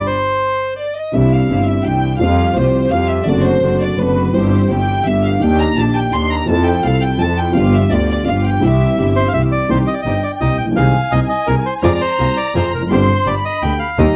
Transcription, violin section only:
0, 0, Header, 1, 2, 480
1, 0, Start_track
1, 0, Key_signature, 0, "major"
1, 0, Tempo, 356930
1, 74, Time_signature, 3, 2, 24, 8
1, 13034, Key_signature, -3, "minor"
1, 19038, End_track
2, 0, Start_track
2, 0, Title_t, "Violin section"
2, 0, Program_c, 0, 48
2, 1041, Note_on_c, 0, 74, 81
2, 1264, Note_off_c, 0, 74, 0
2, 1281, Note_on_c, 0, 75, 70
2, 1521, Note_off_c, 0, 75, 0
2, 1526, Note_on_c, 0, 76, 76
2, 1763, Note_on_c, 0, 77, 82
2, 1764, Note_off_c, 0, 76, 0
2, 2234, Note_on_c, 0, 76, 81
2, 2243, Note_off_c, 0, 77, 0
2, 2471, Note_on_c, 0, 79, 93
2, 2478, Note_off_c, 0, 76, 0
2, 2948, Note_on_c, 0, 77, 97
2, 2956, Note_off_c, 0, 79, 0
2, 3400, Note_off_c, 0, 77, 0
2, 3441, Note_on_c, 0, 72, 88
2, 3919, Note_off_c, 0, 72, 0
2, 3920, Note_on_c, 0, 77, 103
2, 4158, Note_on_c, 0, 76, 89
2, 4159, Note_off_c, 0, 77, 0
2, 4396, Note_on_c, 0, 74, 90
2, 4398, Note_off_c, 0, 76, 0
2, 4636, Note_off_c, 0, 74, 0
2, 4638, Note_on_c, 0, 72, 101
2, 5117, Note_off_c, 0, 72, 0
2, 5118, Note_on_c, 0, 74, 88
2, 5358, Note_off_c, 0, 74, 0
2, 5358, Note_on_c, 0, 71, 93
2, 5838, Note_off_c, 0, 71, 0
2, 5850, Note_on_c, 0, 72, 89
2, 6323, Note_off_c, 0, 72, 0
2, 6324, Note_on_c, 0, 79, 105
2, 6801, Note_on_c, 0, 76, 96
2, 6802, Note_off_c, 0, 79, 0
2, 7040, Note_off_c, 0, 76, 0
2, 7057, Note_on_c, 0, 77, 86
2, 7289, Note_off_c, 0, 77, 0
2, 7296, Note_on_c, 0, 79, 103
2, 7528, Note_off_c, 0, 79, 0
2, 7535, Note_on_c, 0, 82, 101
2, 7768, Note_off_c, 0, 82, 0
2, 7774, Note_on_c, 0, 81, 98
2, 8007, Note_off_c, 0, 81, 0
2, 8024, Note_on_c, 0, 79, 97
2, 8252, Note_off_c, 0, 79, 0
2, 8256, Note_on_c, 0, 84, 105
2, 8488, Note_off_c, 0, 84, 0
2, 8492, Note_on_c, 0, 82, 95
2, 8725, Note_off_c, 0, 82, 0
2, 8733, Note_on_c, 0, 81, 100
2, 8948, Note_off_c, 0, 81, 0
2, 8960, Note_on_c, 0, 79, 94
2, 9198, Note_off_c, 0, 79, 0
2, 9205, Note_on_c, 0, 77, 102
2, 9440, Note_off_c, 0, 77, 0
2, 9445, Note_on_c, 0, 79, 102
2, 9680, Note_off_c, 0, 79, 0
2, 9688, Note_on_c, 0, 81, 103
2, 9920, Note_off_c, 0, 81, 0
2, 9936, Note_on_c, 0, 79, 92
2, 10164, Note_off_c, 0, 79, 0
2, 10175, Note_on_c, 0, 77, 92
2, 10404, Note_off_c, 0, 77, 0
2, 10413, Note_on_c, 0, 76, 97
2, 10642, Note_off_c, 0, 76, 0
2, 10645, Note_on_c, 0, 74, 105
2, 10878, Note_off_c, 0, 74, 0
2, 10894, Note_on_c, 0, 74, 92
2, 11106, Note_off_c, 0, 74, 0
2, 11130, Note_on_c, 0, 77, 91
2, 11360, Note_off_c, 0, 77, 0
2, 11369, Note_on_c, 0, 79, 88
2, 11599, Note_off_c, 0, 79, 0
2, 11619, Note_on_c, 0, 76, 91
2, 12567, Note_off_c, 0, 76, 0
2, 13040, Note_on_c, 0, 79, 75
2, 14426, Note_off_c, 0, 79, 0
2, 14478, Note_on_c, 0, 80, 81
2, 15862, Note_off_c, 0, 80, 0
2, 15911, Note_on_c, 0, 82, 93
2, 17353, Note_off_c, 0, 82, 0
2, 17362, Note_on_c, 0, 84, 87
2, 17805, Note_off_c, 0, 84, 0
2, 17841, Note_on_c, 0, 83, 91
2, 18560, Note_off_c, 0, 83, 0
2, 18804, Note_on_c, 0, 82, 87
2, 19038, Note_off_c, 0, 82, 0
2, 19038, End_track
0, 0, End_of_file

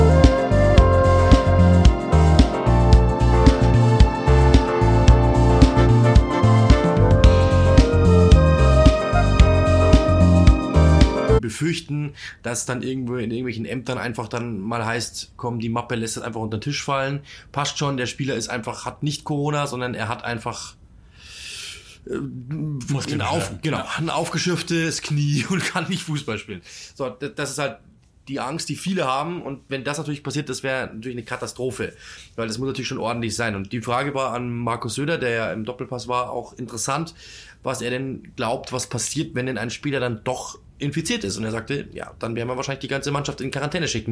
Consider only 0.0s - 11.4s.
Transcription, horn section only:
0, 0, Header, 1, 2, 480
1, 0, Start_track
1, 0, Tempo, 538600
1, 691, Time_signature, 4, 2, 24, 8
1, 10154, End_track
2, 0, Start_track
2, 0, Title_t, "Horn section"
2, 0, Program_c, 0, 61
2, 5138, Note_on_c, 0, 62, 84
2, 5138, Note_on_c, 0, 69, 103
2, 5140, Note_on_c, 0, 53, 84
2, 5209, Note_off_c, 0, 62, 0
2, 5209, Note_off_c, 0, 69, 0
2, 5210, Note_off_c, 0, 53, 0
2, 5379, Note_on_c, 0, 69, 94
2, 5380, Note_on_c, 0, 53, 81
2, 5380, Note_on_c, 0, 62, 84
2, 5450, Note_off_c, 0, 53, 0
2, 5450, Note_off_c, 0, 62, 0
2, 5450, Note_off_c, 0, 69, 0
2, 5619, Note_on_c, 0, 53, 83
2, 5619, Note_on_c, 0, 62, 82
2, 5620, Note_on_c, 0, 69, 90
2, 5690, Note_off_c, 0, 53, 0
2, 5690, Note_off_c, 0, 62, 0
2, 5690, Note_off_c, 0, 69, 0
2, 5971, Note_on_c, 0, 53, 100
2, 5971, Note_on_c, 0, 62, 101
2, 5971, Note_on_c, 0, 69, 107
2, 6319, Note_off_c, 0, 53, 0
2, 6319, Note_off_c, 0, 62, 0
2, 6319, Note_off_c, 0, 69, 0
2, 10154, End_track
0, 0, End_of_file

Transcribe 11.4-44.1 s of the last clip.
befürchten, dass dann irgendwo in irgendwelchen Ämtern einfach dann mal heißt, komm, die Mappe lässt das einfach unter den Tisch fallen. Passt schon, der Spieler ist einfach, hat nicht Corona, sondern er hat einfach äh, ein, auf, genau, ein aufgeschürftes Knie und kann nicht Fußball spielen. So, das ist halt die Angst, die viele haben. Und wenn das natürlich passiert, das wäre natürlich eine Katastrophe. Weil das muss natürlich schon ordentlich sein. Und die Frage war an Markus Söder, der ja im Doppelpass war, auch interessant, was er denn glaubt, was passiert, wenn denn ein Spieler dann doch infiziert ist. Und er sagte, ja, dann werden wir wahrscheinlich die ganze Mannschaft in Quarantäne schicken